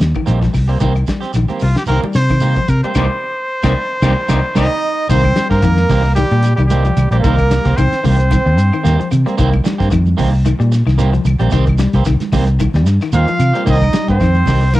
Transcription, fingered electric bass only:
0.00 D#2
0.28 A#1
0.54 C2
0.81 C2
1.35 A#1
1.62 C2
1.88 C2
2.03 muted fingered electric bass stroke
2.15 C3
2.69 C3
2.84 muted fingered electric bass stroke
2.96 C2
3.64 C2
4.02 C2
4.29 C2
4.56 C2
5.09 C2
5.38 muted fingered electric bass stroke
5.51 G2
5.63 F2
5.89 C2
6.31 A#2
6.58 C2
6.97 C2
7.11 A#1
7.24 C2
7.66 C2
7.77 C2
7.92 muted fingered electric bass stroke
8.05 C2
8.46 D#2
8.58 G2
8.85 D#2
9.12 C3
9.39 C2
9.80 G2
9.92 F2
10.19 C2
10.60 A#2
10.86 C2
11.25 C2
11.40 A#1
11.52 C2
11.94 C2
12.06 C2
12.32 C2
12.74 D#2
12.86 G2
13.13 D#2
13.28 muted fingered electric bass stroke
13.39 C3
13.67 C2
13.94 muted fingered electric bass stroke
14.08 G2
14.21 F2
14.47 C2

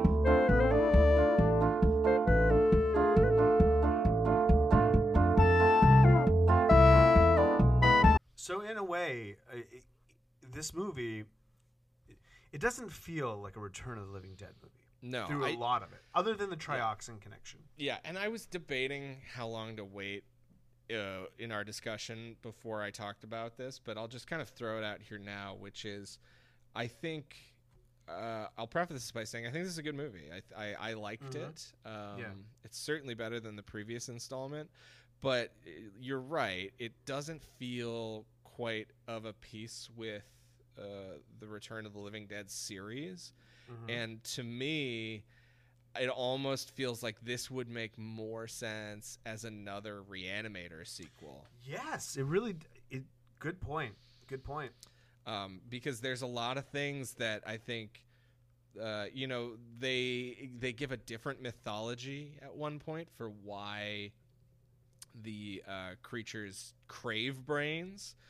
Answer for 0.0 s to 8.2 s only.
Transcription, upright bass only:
0.04 D2
0.49 A1
0.94 D2
1.38 A1
1.82 D2
2.27 A1
2.72 D2
3.16 A1
3.60 D2
4.05 A1
4.49 D2
4.72 A2
4.94 G#2
5.15 F2
5.37 F2
5.82 C2
6.27 F2
6.71 C2
7.16 E2
7.59 B1
8.04 D2

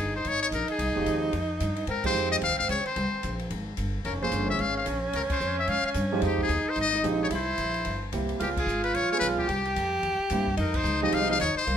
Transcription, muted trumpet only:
Already playing: G#4
0.16 C5
0.28 C#5
0.42 C#5
0.54 A#4
0.71 G#4
1.90 A#4
2.06 C5
2.32 D#5
2.44 F5
2.59 F5
2.70 C#5
2.87 C5
4.06 A#4
4.22 C5
4.50 E5
4.61 F5
4.77 F5
5.16 A#4
5.32 C5
5.59 E5
5.69 F5
5.86 F5
6.27 G4
6.42 G#4
6.69 C5
6.81 D#5
7.23 C#5
7.35 C5
8.42 G4
8.59 G#4
8.84 B4
8.95 C#5
9.12 C#5
9.20 B4
9.39 G4
10.60 A#4
10.76 C5
11.04 D#5
11.14 F5
11.31 F5
11.41 C#5
11.57 C5

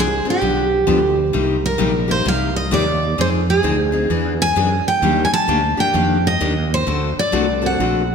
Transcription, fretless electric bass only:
Already playing: C2
0.25 muted fretless electric bass stroke
0.42 B1
0.87 D2
1.34 C2
1.80 A#1
2.25 C2
2.72 D#2
3.18 F2
3.64 D2
4.09 E2
4.56 F#2
4.85 muted fretless electric bass stroke
5.02 D#2
5.31 muted fretless electric bass stroke
5.47 D2
5.77 muted fretless electric bass stroke
5.94 F2
6.41 D#2
6.87 D2
7.33 C2
7.79 A#1

